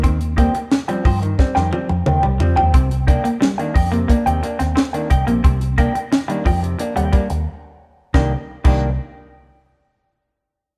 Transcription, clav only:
\new Staff \with { instrumentName = "Clav" } { \time 4/4 \key c \minor \tempo 4 = 89 ees16 r16 <g c'>16 r8 <f g c'>16 r16 ees16 <g c'>16 ees16 <g c'>16 r16 ees16 r16 <f g c'>16 r16 | c16 r16 <bes d'>16 r8 <ees bes d'>16 r16 c16 <bes d'>16 c16 <bes d'>16 r8 <ees bes d'>16 r16 c16 | c16 r16 <bes d'>16 r8 <ees bes d'>16 r16 c16 <bes d'>16 c16 <bes d'>16 r4 r16 | <ees bes d'>16 r8 <ees bes d'>8 r2 r8. | }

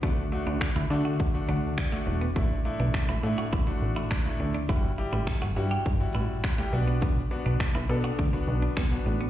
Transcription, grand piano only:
\new Staff \with { instrumentName = "Grand piano" } { \time 4/4 \key b \minor \tempo 4 = 103 << { r4. a''8 fis''8 fis''8 d''4 | r1 | r2. b''8 d''8 | r1 | } \\ { <a d' fis'>16 r16 <a d' fis'>8. r16 <a d' fis'>8 r16 <a d' fis'>8. r16 <a d' fis'>8 r16 | <a d' e'>16 r16 <a d' e'>8. r16 <a d' e'>8 r16 <a d' fis'>8. r16 <a d' e'>8 r16 | <g e' fis'>16 r16 <g e' g'>8. r16 <g e' fis'>8 r16 <g e' fis'>8. r16 <g e' g'>16 <b d' fis'>8~ | <b d' fis'>16 r16 <b d' fis'>8. r16 <b d' a'>8 r16 <b d' fis'>8. r16 <b d' fis'>8 r16 | } >> }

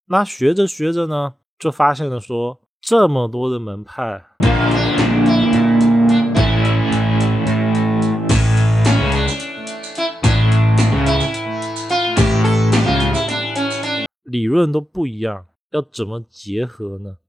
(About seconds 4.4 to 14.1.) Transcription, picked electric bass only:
\new Staff \with { instrumentName = "Picked electric bass" } { \clef bass \time 7/8 \tempo 4 = 108 bes,,4 bes,,4 bes,4. | a,,4 a,,4 a,4. | a,,4~ a,,16 cis,8 r4. r16 | a,,4~ a,,16 cis,8 r4. r16 |
a,,4~ a,,16 cis,8 r4. r16 | }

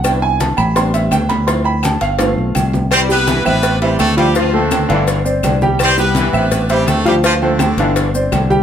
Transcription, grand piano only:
\new Staff \with { instrumentName = "Grand piano" } { \time 4/4 \key c \major \tempo 4 = 167 << { g''8 aes''8 a''8 b''8 c'''8 e''8 g''8 b''8 | c'''8 b''8 a''8 f''2~ f''16 r16 | r8 <g g' g''>4 <c' b' e''>4 <c' c'' e''>4 <f f' f''>8 | <f f' f''>8 <a a' c''>4 <d d' f''>4 <c' c'' d''>4 <g g' g''>8~ |
<g g' g''>8 <g g' g''>4 <c' b' e''>4 <c' c'' e''>4 <f f' f''>8 | <f f' f''>8 <a a' c''>4 <d d' f''>4 <c' c'' d''>4 <g g' g''>8 | } \\ { <b d' e'>4. r8 <g b c' d'>2 | <f c' e'>8 r4. <a c' f'>4. r8 | r1 | r1 |
r1 | r1 | } >> }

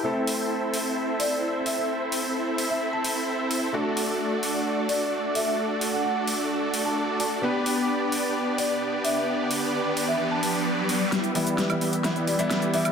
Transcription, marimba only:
\new Staff \with { instrumentName = "Marimba" } { \time 4/4 \key g \major \tempo 4 = 130 r2 r8 d''4 e''16 e''16 | r4. r16 e''16 r16 a''16 r4. | r2 r8 d''4 e''16 e''16 | r8. fis''16 fis''16 r4. a''8. a''8 |
r2 r8 d''4 e''16 e''16 | r4. r16 e''16 r16 a''16 a''16 r4 r16 | r2 r8 d''4 e''16 e''16 | }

